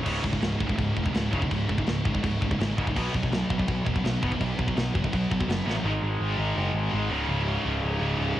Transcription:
0.05 picked electric bass C#1, distorted electric guitar C#2 G#2 C#3, kick, crash, china
0.24 picked electric bass C#1, distorted electric guitar C#2 G#2, kick
0.33 distorted electric guitar C#2 G#2, kick
0.42 picked electric bass C#1, distorted electric guitar C#2 G#2, snare, china
0.60 picked electric bass C#1, distorted electric guitar C#2 G#2 C#3, kick
0.69 distorted electric guitar C#2 G#2, kick
0.76 picked electric bass C#1, distorted electric guitar C#2 G#2, kick, china
0.80 distorted electric guitar C#2
0.96 picked electric bass E1, distorted electric guitar C#2 G#2, kick
1.06 distorted electric guitar C#2 G#2, kick
1.15 picked electric bass C#1, distorted electric guitar C#2 G#2 C#3, snare, china
1.33 picked electric bass E1, distorted electric guitar C#2 G#2 C#3, kick
1.42 distorted electric guitar C#2 G#2, kick
1.51 picked electric bass C#1, distorted electric guitar C#2 G#2 C#3, kick, china
1.69 picked electric bass C#1, distorted electric guitar C#2 G#2, kick
1.78 distorted electric guitar C#2 G#2, kick
1.87 picked electric bass C#1, distorted electric guitar C#2 G#2, snare, china
2.05 picked electric bass G#1, distorted electric guitar C#2 G#2 C#3, kick
2.14 distorted electric guitar C#2 G#2, kick
2.23 picked electric bass C#1, distorted electric guitar C#2 G#2, kick, china
2.42 picked electric bass C#1, distorted electric guitar C#2 G#2, kick
2.51 distorted electric guitar C#2 G#2, kick
2.59 picked electric bass G#1, distorted electric guitar C#2 G#2 C#3, snare, china
2.78 picked electric bass C#1, distorted electric guitar C#2 G#2 C#3, kick
2.87 distorted electric guitar C#2 G#2, kick
2.95 picked electric bass B1, distorted electric guitar B2 F#3 B3, kick, china, crash
3.14 picked electric bass B1, distorted electric guitar B2 F#3, kick
3.23 distorted electric guitar B2 F#3, kick
3.30 picked electric bass B1, distorted electric guitar B2 F#3, snare, china
3.50 picked electric bass B1, distorted electric guitar B2 F#3 B3, kick
3.58 distorted electric guitar B2 F#3, kick
3.67 picked electric bass B1, distorted electric guitar B2 F#3, kick, china
3.85 picked electric bass D#1, distorted electric guitar B2 F#3, kick
3.95 distorted electric guitar B2 F#3, kick
4.03 picked electric bass B1, distorted electric guitar B2 F#3 B3, snare, china
4.22 picked electric bass D#1, distorted electric guitar B2 F#3 B3, kick
4.31 distorted electric guitar B2 F#3, kick
4.40 picked electric bass B1, distorted electric guitar B2 F#3 B3, kick, china
4.58 picked electric bass B1, distorted electric guitar B2 F#3, kick
4.67 distorted electric guitar B2 F#3, kick
4.76 picked electric bass B1, distorted electric guitar B2 F#3, snare, china
4.94 picked electric bass F#1, distorted electric guitar B2 F#3 B3, kick
5.03 distorted electric guitar B2 F#3, kick
5.12 picked electric bass B1, distorted electric guitar B2 F#3, kick, china
5.31 picked electric bass B1, distorted electric guitar B2 F#3, kick
5.40 distorted electric guitar B2 F#3, kick
5.48 picked electric bass F#1, distorted electric guitar B2 F#3 B3, snare, china
5.66 picked electric bass A1, distorted electric guitar B2 F#3 B3, snare
5.76 distorted electric guitar B2 F#3
5.84 picked electric bass G#1, distorted electric guitar G#2 D#3 G#3
6.02 picked electric bass G#1, distorted electric guitar G#2 D#3 G#3
6.20 picked electric bass G#1, distorted electric guitar G#2 D#3 G#3
6.38 picked electric bass G#1, distorted electric guitar G#2 D#3 G#3
6.56 picked electric bass F#1, distorted electric guitar G#2 D#3 G#3
6.73 picked electric bass G#1, distorted electric guitar G#2
6.77 distorted electric guitar D#3 G#3
6.93 picked electric bass G#1, distorted electric guitar G#2 D#3 G#3
7.10 picked electric bass C#1, distorted electric guitar C#2 G#2 C#3
7.29 picked electric bass C#1, distorted electric guitar C#2 G#2 C#3
7.48 distorted electric guitar C#2 G#2 C#3
7.66 picked electric bass C#1, distorted electric guitar C#2 G#2 C#3
7.82 picked electric bass C#1, distorted electric guitar C#2 G#2 C#3
8.00 picked electric bass C#1, distorted electric guitar C#2 G#2
8.04 distorted electric guitar C#3
8.19 picked electric bass C#1, distorted electric guitar C#2 G#2 C#3

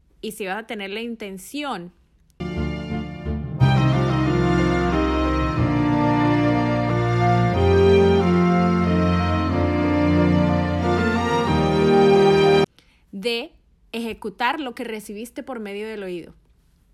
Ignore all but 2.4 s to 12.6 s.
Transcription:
Already playing: grand piano D2 F3, harp D3 F3, french horn section A3 F4, violin section D5 F5
2.56 cello section D2, double bass section D2, viola section A3 F4
2.91 cello section D2, double bass section D2, viola section A3 F4
3.25 cello section D2, double bass section D2, viola section A3 F4
3.42 harp C3
3.47 harp G3
3.51 harp D#3
3.56 harp C5, flute section G5
3.60 grand piano C2, double bass section C2, timpani C3, viola section D#3 C4, cello section G3, cor anglais D#4, french horn section G4, violin section G5
3.76 cello section D#3, cor anglais C4, french horn section D#4, violin section D#5, flute section D#5
3.92 cello section F3, grand piano G3, cor anglais D4, french horn section F4, violin section F5, flute section F5
4.09 cello section D#3, cor anglais C4, french horn section D#4, violin section D#5, flute section D#5
4.25 grand piano D#3, cello section F3, cor anglais D4, french horn section F4, violin section F5, flute section F5
4.59 grand piano C5
4.92 cello section D#3, cor anglais C4, french horn section D#4, grand piano G4, violin section D#5, flute section D#5
5.25 grand piano C5
5.41 harp A#2
5.45 harp A#3
5.50 harp F4
5.54 grand piano A#1, viola section F3 A#3, french horn section D4, violin section D5, harp F5
5.58 double bass section A#1, cello section D3, cor anglais A#3, flute section D5, violin section D5
5.91 grand piano A#3
6.23 grand piano F4
6.55 grand piano F5
6.88 cello section F3, cor anglais D4, french horn section F4, grand piano A#4, violin section F5, flute section F5
7.21 grand piano F5
7.37 harp F3
7.41 harp A3
7.46 harp F4
7.51 grand piano F2, cor anglais D#4, harp F5
7.55 double bass section F2, cello section G3, viola section A3, french horn section G4, violin section G5, flute section G5
7.86 grand piano A3
8.19 cello section F3, cor anglais C4, grand piano F4, french horn section F4, violin section F5, flute section F5
8.54 grand piano F5
8.84 cello section D#3, cor anglais C4, french horn section D#4, grand piano A4, violin section D#5, flute section D#5
9.19 grand piano F5
9.33 harp F3
9.37 harp A#3
9.42 harp F4
9.46 french horn section D4, violin section D5, harp F5
9.50 grand piano F2, cello section D3, viola section F3 A#3, cor anglais A#3, flute section D5
9.83 grand piano A#3
10.16 grand piano F4
10.49 grand piano F5
10.81 cello section F3, cor anglais D4, french horn section F4, grand piano A#4, violin section F5, flute section F5
10.98 cello section A3, cor anglais F4, french horn section A4, flute section A5, violin section A5
11.14 cello section A#3, cor anglais G4, french horn section A#4, grand piano F5, flute section A#5, violin section A#5
11.29 harp D#3
11.34 harp A#3
11.38 harp F4
11.43 double bass section D#2, french horn section G4, harp F5
11.48 grand piano D#2, cello section G3, cor anglais D#4, violin section G5, flute section G5
11.81 grand piano A#3
12.14 grand piano F4
12.46 grand piano F5

